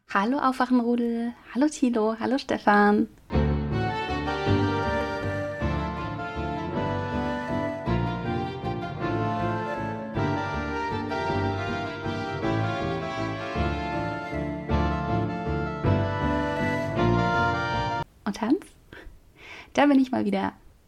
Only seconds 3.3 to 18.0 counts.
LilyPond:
<<
  \new Staff \with { instrumentName = "Bandoneon" } { \time 3/4 \key g \minor \tempo 4 = 159 << { r4 fis''8 a''8 fis''8 g''8~ | g''2 r4 | \key d \minor d''8 e''8 f''8 f''4 e''8 | b'2~ b'8 r8 |
e''8 f''8 g''8 g''8 g''8 f''8 | a'2~ a'8 r8 | e''8 d''4 bes''8 a''8 g''8~ | g''8. f''8. e''8 g''8. r16 |
e''8 f''8. g''16 e''4 f''8~ | f''2 r4 | d''8 e''8 f''8 f''4 e''8 | b'2~ b'8 r8 |
d''8 f''4 g''4 f''8 | } \\ { r2 r8 <bes' d''>8~ | <bes' d''>2 r4 | <f' a'>4. a'4. | <d' e'>2~ <d' e'>8 r8 |
bes'4. r4. | <d' f'>2 r4 | <g' bes'>8 <g' bes'>4. r8 <bes' e''>8~ | <bes' e''>8. bes'4~ bes'16 <bes' e''>4 |
<g' cis''>8 cis''4 <g' cis''>4 a'8~ | a'2 r4 | <f' a'>4. a'4. | <d' e'>2~ <d' e'>8 r8 |
<f' bes'>8 <bes' d''>4 <bes' d''>4. | } >> }
  \new Staff \with { instrumentName = "Flute" } { \time 3/4 \key g \minor r2. | r8 bes'8 d''8 bes'8 d''4 | \key d \minor r2. | r4 d''4 e''8. r16 |
r2. | r4 c''8. d''16 cis''8. r16 | r2. | r2. |
r2. | r4 d''8. f''16 e''4 | r2. | r4 d''4 e''8. r16 |
r2. | }
  \new Staff \with { instrumentName = "Violin section" } { \time 3/4 \key g \minor r4 fis'8 a'8 fis'8 g'8~ | g'2 r4 | \key d \minor d'8 e'8 f'8 f'4 e'8 | b2~ b8 r8 |
e'8 f'8 g'8 g'8 g'8 f'8 | a2~ a8 r8 | e'8 d'4 bes'8 a'8 g'8~ | g'8. f'8. e'8 g'8. r16 |
e'8 f'8. g'16 e'4 f'8~ | f'2 r4 | r2. | r2. |
r2. | }
  \new Staff \with { instrumentName = "String section" } { \time 3/4 \key g \minor <c' d' fis'>8 r8 <c' d' fis'>8 r8 <c' d' fis'>8 r8 | <bes d' g'>8 r8 <bes d' g'>8 r8 <bes d' g'>8 r8 | \key d \minor <f d' e'>8 r8 <f d' e'>8 r8 <f d' e'>8 r8 | <g b e'>8 r8 <g b e'>8 r8 <g b e'>8 r8 |
<bes d' f'>8 r8 <bes d' f'>8 r8 <bes d' f'>8 r8 | <a d' f'>8 r8 <a d' f'>8 r8 <a cis' e'>8 r8 | <bes d' g'>8 r8 <bes d' g'>8 r8 <bes d' g'>8 r8 | <bes e' g'>8 r8 <bes e' g'>8 r8 <bes e' g'>8 r8 |
<a cis' g'>8 r8 <a cis' g'>8 r8 <a cis' g'>8 r8 | <f d' e'>8 r8 <f d' e'>8 r8 <f d' e'>8 r8 | <f d' e'>8 r8 <f d' e'>8 r8 <f d' e'>8 r8 | <g b e'>8 r8 <g b e'>8 r8 <g b e'>8 r8 |
<bes d' f'>8 r8 <bes d' f'>8 r8 <bes d' f'>8 r8 | }
  \new Staff \with { instrumentName = "Grand piano" } { \clef bass \time 3/4 \key g \minor <d, d a c' fis'>8 r8 <a,, a,>8 r8 <d, d>8 r8 | <g,, g, d g bes g'>8 r8 <d, d>8 r8 <g,, g,>8 r8 | \key d \minor <d, d f a e'>8 r8 <a,, a, d f a e'>8 r8 <d, d f a e'>8 r32 e,32 f,32 fis,32 | <g,, g, d g b e'>8 r8 <d, d g b e'>8 r8 <g,, g, d g b e'>8 r8 |
<bes,, bes, d f bes f'>8 r8 <f,, f, d f bes f'>8 r8 <bes,, bes, d f bes f'>8 r32 fis,,32 g,,32 gis,,32 | <a,, a, d f a f'>8 r8 <a,, a, d f a f'>8 r8 <a,, a, cis e a e'>8 r8 | <g,, g, d g bes g'>8 r8 <d, d g bes g'>8 r8 <g,, g, d g bes g'>8 r32 e,32 f,32 fis,32 | <g,, g, e g bes g'>8 r8 <g,, g, e g bes g'>8 r8 <g,, g, e g bes g'>8 r32 fis,,32 g,,32 gis,,32 |
<a,, a, e a cis' g'>8 r8 <e,, e, e a cis' g'>8 r8 <a,, a, e a cis' g'>8 r8 | <d, d e a d' f'>8 r8 <a,, a, e a d' f'>8 r8 <d, d e a d' f'>8 r8 | <d, d e a d' f'>8 r8 <a,, a, e a d' f'>8 r8 <d, d e a d' f'>8 r8 | <g,, g, d g b e'>8 r8 <d, d g b e'>8 r8 <g,, g, d g b e'>8 r32 g,,32 gis,,32 a,,32 |
<bes,, bes, d f bes f'>8 r8 <f,, f, d f bes f'>8 r8 <bes,, bes, d f bes f'>8 r32 fis,,32 g,,32 r32 | }
  \new Staff \with { instrumentName = "Double bass" } { \clef bass \time 3/4 \key g \minor d,8 r8 a,,8 r8 d,8 r8 | g,,8 r8 d,8 r8 g,,8 r8 | \key d \minor d,8 r8 a,,8 r8 d,8 f,,8 | g,,8 r8 d,8 r8 g,,8 r8 |
bes,,8 r8 f,,8 r8 bes,,8 g,,8 | a,,8 r8 a,,8 r8 a,,8 r8 | g,,8 r8 d,8 r8 g,,8 f,,8 | g,,8 r8 g,,8 r8 g,,8 g,,8 |
a,,8 r8 e,,8 r8 a,,8 r8 | d,8 r8 a,,8 r8 d,8 r8 | d,8 r8 a,,8 r8 d,8 r8 | g,,8 r8 d,8 r8 g,,8 gis,,8 |
bes,,8 r8 f,,8 r8 bes,,8 g,,8 | }
>>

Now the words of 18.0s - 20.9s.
und Hans. Da bin ich mal wieder.